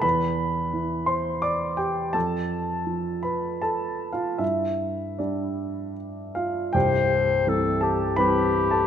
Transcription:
<<
  \new Staff \with { instrumentName = "Grand piano" } { \time 3/4 \key c \major \tempo 4 = 82 <b' b''>4. <c'' c'''>8 <d'' d'''>8 <g' g''>8 | <a' a''>4. <b' b''>8 \tuplet 3/2 { <a' a''>4 <f' f''>8 } | <e' e''>4 <d' d''>4 r8 <f' f''>8 | <g' g''>4. <a' a''>8 <b' b''>8. <a' a''>16 | }
  \new Staff \with { instrumentName = "Grand piano" } { \clef bass \time 3/4 \key c \major e,4 e2 | f,4 f2 | g,4 g2 | <c,, c,>4 <e g c'>4 <e g c'>4 | }
  \new Staff \with { instrumentName = "Clarinet" } { \time 3/4 \key c \major r2. | r2. | r2. | c''4 a'8 g'8 g'4 | }
>>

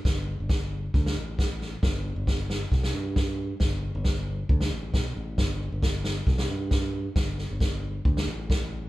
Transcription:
<<
  \new Staff \with { instrumentName = "Fingered electric bass" } { \clef bass \time 4/4 \key d \mixolydian \tempo 4 = 135 g,,8. g,,4~ g,,16 d,8 a,,4. | g,,8. g,,4~ g,,16 c,8 g,4. | g,,8. g,,4~ g,,16 d,8 a,,8 b,,8 a,,8 | g,,8. g,,4~ g,,16 c,8 g,4. |
g,,8. g,,4~ g,,16 d,8 a,,4. | }
  \new DrumStaff \with { instrumentName = "Drums" } \drummode { \time 4/4 <bd sn>4 <bd sn>4 <bd sn>16 sn8. <bd sn>8 sn8 | <bd sn>4 <bd sn>8 sn8 <bd sn>16 sn8. <bd sn>4 | <bd sn>4 <bd sn>4 bd16 sn8. <bd sn>4 | <bd sn>4 <bd sn>8 sn8 <bd sn>16 sn8. <bd sn>4 |
<bd sn>8 sn8 <bd sn>4 bd16 sn8. <bd sn>4 | }
>>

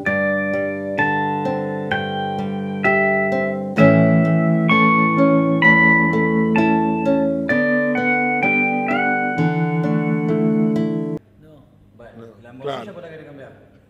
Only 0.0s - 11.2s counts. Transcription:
<<
  \new Staff \with { instrumentName = "Pedal steel guitar" } { \time 4/4 \key a \dorian \tempo 4 = 64 d''4 a''4 g''4 e''8. r16 | e''4 cis'''4 b''4 a''8. r16 | d''8 fis''8 g''8 fis''2 r8 | }
  \new Staff \with { instrumentName = "Clean electric guitar" } { \time 4/4 \key a \dorian r1 | e4 <a cis' a'>8 cis'8 <a cis' a'>8 a8 cis'4 | b4 <b d' g'>8 d'8 e8 a8 e'4 | }
  \new Staff \with { instrumentName = "Nylon-string guitar" } { \time 4/4 \key a \dorian << { r8 g4 c'4 g8 g'8 c'8 | <e a cis' e'>8 a4 cis'4 a8 e'8 cis'8 | r8 b4 g'8 r8 d'4 e'8 | } \\ { <g, d>4 d4 g,2 | a,4 e4 e,2 | d4 g4 d4 a4 | } >> }
>>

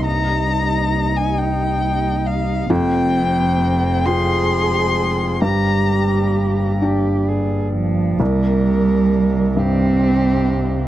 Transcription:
<<
  \new Staff \with { instrumentName = "Violin" } { \time 6/8 \key c \minor \tempo 4. = 44 bes''4~ bes''16 aes''16 g''4 f''8 | g''4. c'''4. | bes''4. r4. | bes'4. g'4. | }
  \new Staff \with { instrumentName = "Ambient pad" } { \time 6/8 \key c \minor << { <bes ees''>2. | <aes c''>2. | <bes d''>2. | <bes ees''>2. | } \\ { g'2. | g''2.~ | g''2. | g'2. | } >> }
  \new Staff \with { instrumentName = "Cello" } { \time 6/8 \key c \minor ees'2. | c'4. aes'4. | g'4. g'8 aes'8 f8 | g4. c'4. | }
  \new Staff \with { instrumentName = "Felt piano" } { \clef bass \time 6/8 \key c \minor g,2. | f,4. <f' g''>4. | g,4. <d' g''>4. | c,4. g,4. | }
  \new Staff \with { instrumentName = "Double bass" } { \clef bass \time 6/8 \key c \minor c,2. | f,,2. | g,,2. | c,2. | }
>>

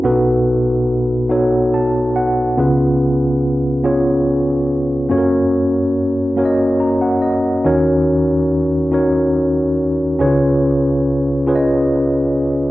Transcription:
<<
  \new Staff \with { instrumentName = "Tine electric piano" } { \time 6/8 \key cis \dorian \tempo 4. = 47 << { r2 a''8 fis''8 | r2. | r2 ais''16 fis''16 dis''8 | r2. |
r2. | } \\ { <b d' dis' fis' a' b'>4 r8 <b dis' fis' a' cis''>4 r8 | <b cis' eis' gis' b'>4 r8 <b cis' eis' gis' cis''>4 r8 | <ais cis' fis' a' ais' cis''>4 r8 <ais cis' fis' ais' cis'' dis''>4 r8 | <cis' dis' fis' ais' cis''>4 r8 <cis' dis' fis' ais' cis''>4 r8 |
<cis' dis' eis' gis' b' cis''>4 r8 <cis' eis' gis' b' cis'' dis''>4 r8 | } >> }
  \new Staff \with { instrumentName = "Tine electric piano" } { \clef bass \time 6/8 \key cis \dorian <b,, b,>2. | <cis, cis>2. | fis,2. | <dis, dis>2. |
<cis, cis>2. | }
>>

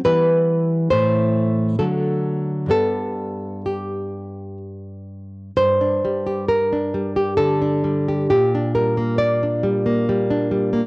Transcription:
\new Staff \with { instrumentName = "Nylon-string guitar" } { \time 3/4 \key g \major \tempo 4 = 66 << { b'4 c''4 a'4 | a'4 g'4 r4 | \key g \minor c''4 bes'4 a'4 | g'8 bes'8 d''4. r8 | } \\ { <e g b>4 <a, e a>4 <d fis a>4 | <g, g b>2. | g,16 d'16 g16 g'8 d'16 g16 g'16 d16 d'16 g16 g'16 | bes,16 d'16 g16 bes8 d'16 g16 bes16 g16 d'16 g16 bes16 | } >> }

